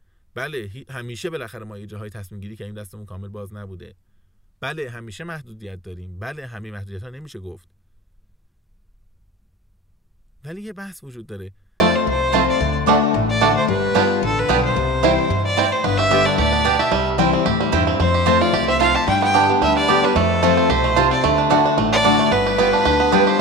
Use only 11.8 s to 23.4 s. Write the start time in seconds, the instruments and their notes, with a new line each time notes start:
Already playing: upright bass F2, steel-string acoustic guitar F2, fiddle D5
11.80 steel-string acoustic guitar F3 A3 C4 F4, five-string banjo C4 F4
11.95 fiddle C5
12.06 upright bass C2, steel-string acoustic guitar C3, fiddle C5
12.32 steel-string acoustic guitar F3 A3 C4 F4, five-string banjo A3 C4 F4, mandolin C4 F4 C5 A5
12.49 fiddle D5
12.60 upright bass D2, steel-string acoustic guitar D3
12.86 steel-string acoustic guitar D3 A3 D4 F#4, mandolin A3 F#4 D5 F#5, five-string banjo A3 D4
13.14 upright bass A1, steel-string acoustic guitar A2
13.29 fiddle D5
13.41 steel-string acoustic guitar D3 A3 D4 F#4, mandolin A3 F#4 D5 F#5, five-string banjo A3 D4
13.57 fiddle C5
13.68 upright bass G1, steel-string acoustic guitar G3, fiddle B4
13.94 upright bass G1, steel-string acoustic guitar G3 B3 F4, five-string banjo G3 B3 D4, mandolin B3 F4 B4 G5
14.21 upright bass A1, steel-string acoustic guitar D3, fiddle A4
14.39 fiddle B4
14.49 upright bass B1, steel-string acoustic guitar G3 B3 F4, five-string banjo G3 B3 D4, mandolin B3 F4 B4 G5
14.65 fiddle C5
14.75 upright bass C2, steel-string acoustic guitar C3
15.03 steel-string acoustic guitar E3 G3 C4 E4, five-string banjo G3 C4 E4, mandolin C4 E4 C5 G5
15.30 upright bass G2, steel-string acoustic guitar B2
15.45 fiddle D5
15.56 steel-string acoustic guitar A2, five-string banjo G3 C4 E4, mandolin C4 E4 C5 G5
15.72 fiddle C5
15.84 upright bass G1, steel-string acoustic guitar G2, five-string banjo B3, fiddle B4
15.98 five-string banjo G4, fiddle E5
16.11 steel-string acoustic guitar D3 G3 B3 G4, mandolin B3 G4 D5 G5, five-string banjo B3
16.25 five-string banjo D4, fiddle D5
16.38 upright bass D2, steel-string acoustic guitar A2, five-string banjo G4, fiddle D5
16.52 five-string banjo B3
16.65 steel-string acoustic guitar B2, mandolin B3 G4 D5 G5, five-string banjo D4
16.79 five-string banjo G4, fiddle E5
16.91 upright bass C2, steel-string acoustic guitar C3, five-string banjo G3
17.18 steel-string acoustic guitar E3 G3 C4 E4, five-string banjo G3, mandolin C4 E4 C5 G5
17.33 five-string banjo C4
17.46 upright bass D2, steel-string acoustic guitar A2, five-string banjo G4
17.60 five-string banjo G3
17.72 upright bass E2, steel-string acoustic guitar G2, mandolin C4 E4 C5 G5, five-string banjo E4
17.87 five-string banjo C4
17.99 upright bass F2, steel-string acoustic guitar F2, five-string banjo C4, fiddle C5
18.14 five-string banjo G4
18.26 steel-string acoustic guitar F3 A3 C4 F4, mandolin C4 F4 C5 A5, five-string banjo C4
18.41 five-string banjo F4, fiddle D5
18.53 upright bass C2, steel-string acoustic guitar E2, five-string banjo G4
18.68 five-string banjo C4, fiddle E5
18.80 steel-string acoustic guitar F2, mandolin C4 F4 C5 A5, five-string banjo F4, fiddle F5
18.95 five-string banjo G4, fiddle A5
19.07 upright bass G2, steel-string acoustic guitar G2, five-string banjo G3, fiddle G5
19.22 five-string banjo B3, fiddle G5
19.34 steel-string acoustic guitar D3 G3 B3 G4, mandolin B3 G4 D5 G5, five-string banjo D4
19.49 five-string banjo B3, steel-string acoustic guitar B3 G4
19.61 upright bass D2, steel-string acoustic guitar D3, five-string banjo G3, fiddle E5
19.77 five-string banjo D4, fiddle D5
19.88 steel-string acoustic guitar D3 G3 B3 G4, mandolin B3 G4 D5 G5, five-string banjo B3
20.04 five-string banjo G3, steel-string acoustic guitar B3 G4, fiddle B4
20.15 upright bass F2, steel-string acoustic guitar F2, five-string banjo A3, fiddle A4
20.43 steel-string acoustic guitar F3 A3 C4 F4, five-string banjo A3, mandolin C4 F4 C5 A5
20.57 five-string banjo C4
20.69 upright bass C2, steel-string acoustic guitar B2, five-string banjo G4, fiddle C5
20.84 five-string banjo A3
20.96 steel-string acoustic guitar C3, mandolin C4 F4 C5 A5, five-string banjo F4
21.11 five-string banjo C4, fiddle D5
21.24 upright bass D2, steel-string acoustic guitar D3, five-string banjo A3
21.38 five-string banjo D4
21.50 steel-string acoustic guitar D3 A3 D4 F#4, mandolin A3 F#4 D5 F#5, five-string banjo D4
21.66 five-string banjo D4
21.77 upright bass A1, steel-string acoustic guitar A2, five-string banjo A3
21.92 five-string banjo D4, fiddle D5
22.04 steel-string acoustic guitar D3 A3 D4 F#4, mandolin A3 F#4 D5 F#5, five-string banjo D4
22.19 five-string banjo A3
22.31 upright bass G1, steel-string acoustic guitar G3, five-string banjo B3, fiddle B4
22.46 five-string banjo G4
22.58 steel-string acoustic guitar G3 B3 F4, mandolin B3 F4 B4 G5, five-string banjo B3
22.73 five-string banjo D4
22.85 upright bass D2, steel-string acoustic guitar D3, five-string banjo G4
23.00 five-string banjo B3
23.12 steel-string acoustic guitar G3 B3 F4, mandolin B3 F4 B4 G5, five-string banjo D4
23.27 five-string banjo G4, fiddle C5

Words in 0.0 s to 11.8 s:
بله همیشه بالاخره ما یه جاهای تصمیم گیری این دستمون کامل باز نبوده. بله همیشه محدودیت داریم. بله همه محدودیت ها نمیشه گفت. ولی یه بحث وجود داره.